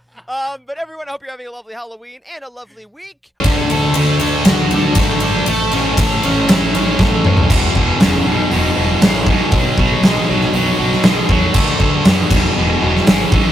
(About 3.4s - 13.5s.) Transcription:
<<
  \new Staff \with { instrumentName = "Distorted electric guitar" } { \clef bass \time 4/4 \key e \mixolydian \tempo 4 = 118 d8 a8 a8 d'8 fis'8 d'8 a8 d'8 | a8 cis'8 a8 cis'8 e'8 cis'8 a8 cis'8 | <e, b,>8 <e, b,>8 <e, cis>8 <e, b,>8 <e, b,>8 <e, b,>8 <e, cis>8 <e, b,>8 | <b, fis>8 <b, fis>8 <b, gis>8 <b, fis>8 <b, fis>8 <b, fis>8 <b, gis>8 <b, fis>8 |
<d a>8 <d a>8 <d b>8 <e, b,>8 <e, b,>8 <e, b,>8 <e, cis>8 <a, e>8 | }
  \new Staff \with { instrumentName = "Fingered electric bass" } { \clef bass \time 4/4 \key e \mixolydian d,8 d,8 d,8 d,8 d,8 d,8 gis,,4 | a,,8 a,,8 a,,8 a,,8 a,,8 a,,8 a,,4 | e,,8 e,,8 e,,8 b,,8 e,,8 e,,8 a,,4 | b,,8 b,,8 b,,8 b,,8 b,,8 b,,8 b,,8 e,8 |
d,8 d,8 fis,8 e,,8 e,,8 e,,8 gis,,8 a,,8 | }
  \new DrumStaff \with { instrumentName = "Drums" } \drummode { \time 4/4 <bd cymr>8 cymr8 cymr8 cymr8 <cymr sn>8 cymr8 <bd cymr>8 cymr8 | cymr8 cymr8 <bd cymr>8 cymr8 <cymr sn>8 cymr8 <bd sn>8 toml16 tomfh16 | <cymc bd>8 bd8 <hho sn>4 hho4 <hho sn>8 bd8 | <hho bd>8 bd8 <hho sn>8. sn16 hho8. sn16 <hho sn>8 bd8 |
<cymc bd>8 bd8 <hho sn>8 <cymc bd>8 r8. sn16 <hho sn>8 bd8 | }
>>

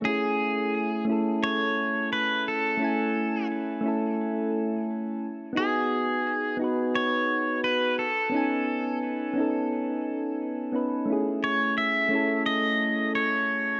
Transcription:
<<
  \new Staff \with { instrumentName = "Pedal steel guitar" } { \time 4/4 \key a \lydian \tempo 4 = 87 gis'4. r8 cis''4 b'8 a'8~ | a'4 r2. | gis'4. r8 cis''4 b'8 a'8~ | a'4 r2. |
r8 cis''8 e''4 dis''4 cis''4 | }
  \new Staff \with { instrumentName = "Synth keys" } { \time 4/4 \key a \lydian <a cis' e' gis'>4. <a cis' e' a'>2~ <a cis' e' a'>8 | <a cis' e' gis''>4. <a cis' e' a'>2 r8 | <b dis' fis' gis'>4. <b dis' fis' b'>2 r8 | <b cis' dis' gis''>4. <b cis' dis' a'>2 <b cis' dis' b'>16 r16 |
<a cis' e' gis'>4. <a cis' e' a'>2~ <a cis' e' a'>8 | }
>>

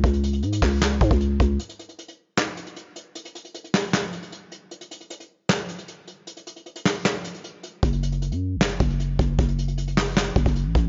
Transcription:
<<
  \new Staff \with { instrumentName = "808-style bass" } { \clef bass \time 4/4 \key cis \phrygian \tempo 4 = 154 cis,4 gis,8 cis,4 gis,16 cis,8. cis,8 | r1 | r1 | r1 |
r1 | fis,,4~ fis,,16 fis,8~ fis,32 fis,,8~ fis,,32 fis,,4 fis,,8 | fis,,2~ fis,,8 fis,,16 fis,,8 a,,16 a,,8 | }
  \new DrumStaff \with { instrumentName = "Drums" } \drummode { \time 4/4 <hh bd>16 hh16 hh16 hh16 hh16 hh16 <hc hho bd sn>8 <hc hhp sn>16 hh16 <hh bd>16 <hh bd>16 hh8 <hh bd>8 | hh16 hh16 hh16 hh16 hh16 hh8. <hc sn>16 hh16 hh16 hh16 hh8 hh8 | hh16 hh16 hh16 hh16 hh16 hh16 <hc hho sn>8 <hc hhp sn>16 hh16 hh16 hh16 hh8 hh8 | hh16 hh16 hh16 hh16 hh16 hh8. <hc sn>16 hh16 hh16 hh16 hh8 hh8 |
hh16 hh16 hh16 hh16 hh16 hh16 <hc hho sn>8 <hc hhp sn>16 hh16 hh16 hh16 hh8 hh8 | <hh bd>16 hh16 hh16 hh16 hh16 hh8. <hc sn>16 hh16 <hh bd>16 hh16 hh8 <hh bd>8 | <hh bd>16 hh16 hh16 hh16 hh16 hh16 <hc hho sn>8 <hc hhp sn>16 hh16 <hh bd>16 <hh bd>16 hh8 <hh bd>8 | }
>>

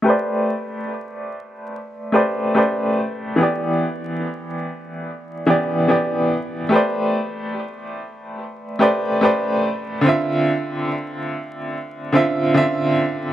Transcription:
\new Staff \with { instrumentName = "Upright piano" } { \time 4/4 \key a \minor \tempo 4 = 72 <a g' b' c'' d''>2~ <a g' b' c'' d''>8 <a g' b' c'' d''>8 <a g' b' c'' d''>4 | <e b g' d''>2~ <e b g' d''>8 <e b g' d''>8 <e b g' d''>4 | <a g' b' c'' d''>2~ <a g' b' c'' d''>8 <a g' b' c'' d''>8 <a g' b' c'' d''>4 | <d c' f' e''>2~ <d c' f' e''>8 <d c' f' e''>8 <d c' f' e''>4 | }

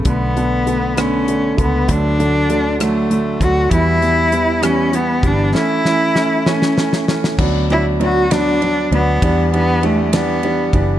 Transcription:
<<
  \new Staff \with { instrumentName = "Cello" } { \time 6/8 \key d \major \tempo 4. = 66 b4. cis'4 b8 | d'4. a4 fis'8 | e'4. cis'8 b8 d'8 | e'4. cis'4 r8 |
r8 e'8 fis'8 d'4 b8~ | b8 b8 a8 b4 r8 | }
  \new Staff \with { instrumentName = "Grand piano" } { \clef bass \time 6/8 \key d \major <d a b>8 <d a b>8 <d a b>8 <d a b>8 <d a b>8 <d a b>8 | <d fis a>8 <d fis a>8 <d fis a>8 <d fis a>8 <d fis a>8 <d fis a>8 | <e g b>8 <e g b>8 <e g b>8 <e g b>8 <e g b>8 <e g b>8 | <e a cis'>8 <e a cis'>8 <e a cis'>8 <e a cis'>8 <e a cis'>8 <e a cis'>8 |
<fis b d'>8 <fis b d'>8 <fis b d'>8 <fis b d'>8 <fis b d'>8 <fis b d'>8 | <e g d'>8 <e g d'>8 <e g d'>8 <e g d'>8 <e g d'>8 <e g d'>8 | }
  \new Staff \with { instrumentName = "Fingered electric bass" } { \clef bass \time 6/8 \key d \major b,,2~ b,,8 cis,8 | d,2~ d,8 d,8 | e,2~ e,8 g,,8 | r2. |
d,2~ d,8 d,8 | e,2~ e,8 fis,,8 | }
  \new DrumStaff \with { instrumentName = "Drums" } \drummode { \time 6/8 <hh bd>8 hh8 hh8 <hh ss>8 hh8 <hh bd>8 | <hh bd>8 hh8 hh8 <hh ss>8 hh8 <hh bd>8 | <hh bd>8 hh8 hh8 <hh ss>8 hh8 <hh bd>8 | sn8 sn8 sn8 sn16 sn16 sn16 sn16 sn16 sn16 |
<cymc bd>8 cymr8 cymr8 <cymr sn>8 cymr8 cymr8 | <bd cymr>8 cymr8 cymr8 <cymr sn>8 cymr8 <bd cymr>8 | }
>>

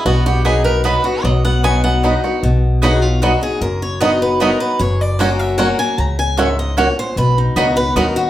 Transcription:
<<
  \new Staff \with { instrumentName = "Steel-string acoustic guitar" } { \time 3/4 \key b \major \tempo 4 = 152 fis'8 g'8 gis'8 ais'8 b'8 fis'8 | dis''8 fis''8 gis''8 fis''4 r8 | r4 gis'8 eis'8 fis'8 gis'8 | ais'8 cis''8 dis''8 b'8 ais'8 b'8 |
cis''8 d''8 dis''8 e''8 fis''8 gis''8 | ais''8 gis''8 e''8 dis''8 cis''8 c''8 | b'8 dis'8 fis'8 b'8 ais'8 fis'8 | }
  \new Staff \with { instrumentName = "Mandolin" } { \time 3/4 \key b \major r4 <b fis' dis'' b''>8 r8 <b fis' dis'' b''>8 r8 | r4 <b fis' dis'' b''>8 r8 <b fis' dis'' b''>8 r8 | r4 <b fis' dis'' b''>8 r8 <b fis' dis'' b''>8 r8 | r4 <b fis' dis'' b''>8 r8 <b fis' dis'' b''>8 r8 |
r4 <ais fis' cis'' fis''>8 r8 <ais fis' cis'' fis''>8 r8 | r4 <ais fis' cis'' fis''>8 r8 <ais fis' cis'' fis''>8 r8 | r4 <b fis' dis'' b''>8 r8 <b fis' dis'' b''>8 r8 | }
  \new Staff \with { instrumentName = "Five-string banjo" } { \time 3/4 \key b \major b8 fis'8 dis'8 b'8 b8 fis'8 | fis8 b8 fis'8 b8 dis'8 fis'8 | r4 <b dis' fis'>8 r8 <b dis' fis'>8 r8 | r4 <b dis' fis'>8 r8 <b dis' fis'>8 r8 |
r4 <cis' fis'>8 r8 <cis' fis'>8 r8 | r4 <cis' fis'>8 r8 <cis' fis'>8 r8 | r4 <b dis' fis'>8 r8 <b dis' fis'>8 r8 | }
  \new Staff \with { instrumentName = "Steel-string acoustic guitar" } { \time 3/4 \key b \major << { r4 <fis b dis' fis'>4 <fis b dis' fis'>8 <dis' fis'>8 | r4 <fis b dis' fis'>4 <fis b dis' fis'>8 <dis' fis'>8 | r4 <fis b dis' fis'>8 <dis' fis'>8 <fis b dis' fis'>8 <dis' fis'>8 | r4 <fis b dis' fis'>4 <fis b dis' fis'>4 |
r4 <fis ais cis' fis'>4 <fis ais cis' fis'>4 | r2. | r4 <fis b dis' fis'>8 <dis' fis'>8 <fis b dis' fis'>8 <dis' fis'>8 | } \\ { b,2 r4 | b,2 r4 | b,2 r4 | fis,2 r4 |
fis,2 r4 | cis4 gis,4 ais,4 | b,2 r4 | } >> }
  \new Staff \with { instrumentName = "Upright bass" } { \clef bass \time 3/4 \key b \major b,,2. | b,,2. | b,,2. | fis,,2. |
fis,,2. | cis,2. | b,,4 cis,4 dis,4 | }
>>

